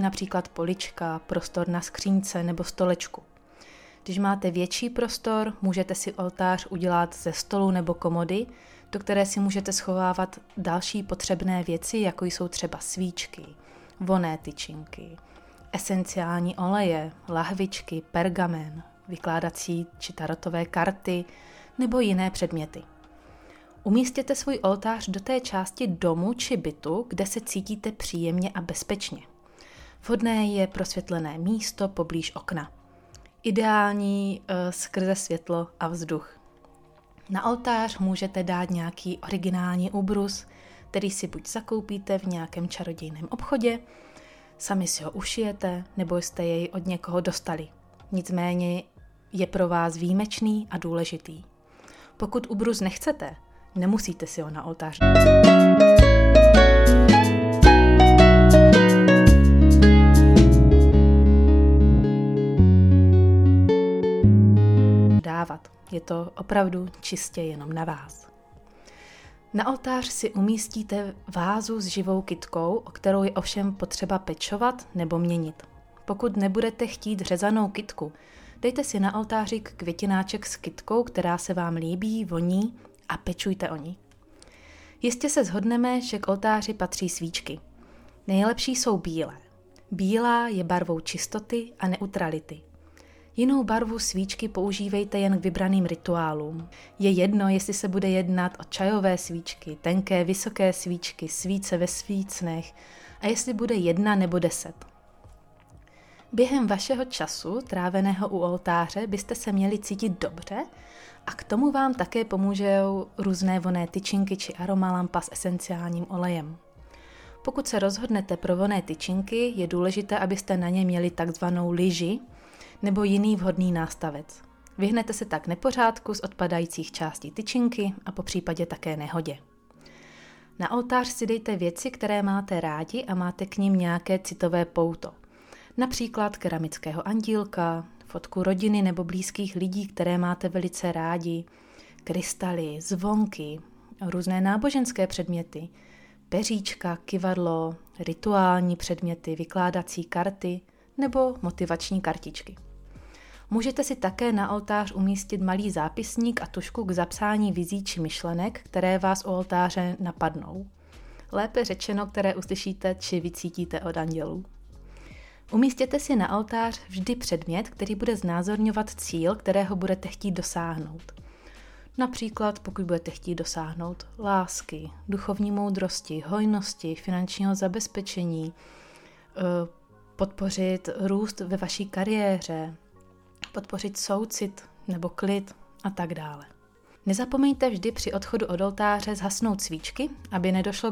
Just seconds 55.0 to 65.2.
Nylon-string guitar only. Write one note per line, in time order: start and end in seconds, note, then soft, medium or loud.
55.00 55.44 F#3 medium
55.00 55.96 C#4 medium
55.00 55.24 E4 medium
55.24 55.97 E4 medium
55.45 55.77 F#3 medium
55.77 55.98 G#3 medium
55.99 57.08 A2 medium
56.33 56.87 B3 medium
56.54 57.60 A3 medium
56.87 57.63 B3 medium
57.08 57.41 G#2 medium
57.42 57.63 A2 medium
57.63 58.72 B2 medium
57.63 58.17 F#3 medium
57.63 57.97 D#4 medium
57.63 59.26 F#4 medium
57.63 59.26 B4 medium
57.98 58.53 D#4 medium
58.18 59.28 F#3 medium
58.53 59.31 D#4 medium
58.74 59.06 A2 medium
59.07 59.28 B2 medium
59.28 60.91 C#3 medium
59.61 60.16 D#4 medium
59.82 60.89 G#3 medium
60.17 60.90 D#4 medium
60.38 60.90 E4 medium
60.71 60.93 G#4 medium
60.92 62.57 C#3 medium
60.92 61.25 G#3 soft
60.92 61.47 D#4 soft
60.92 62.03 G#4 soft
61.26 61.79 G#3 soft
61.48 62.55 D#4 soft
61.80 62.54 G#3 soft
62.04 62.36 G#4 soft
62.37 62.58 G#4 soft
62.57 64.56 F#3 soft
62.91 63.44 C#4 medium
63.13 64.26 F#4 soft
63.46 64.20 C#4 soft
63.69 64.01 A4 soft
64.03 64.21 A4 soft
64.23 65.19 G#2 medium
64.57 65.09 G#3 medium
64.77 65.19 C4 soft
65.10 65.19 G#3 soft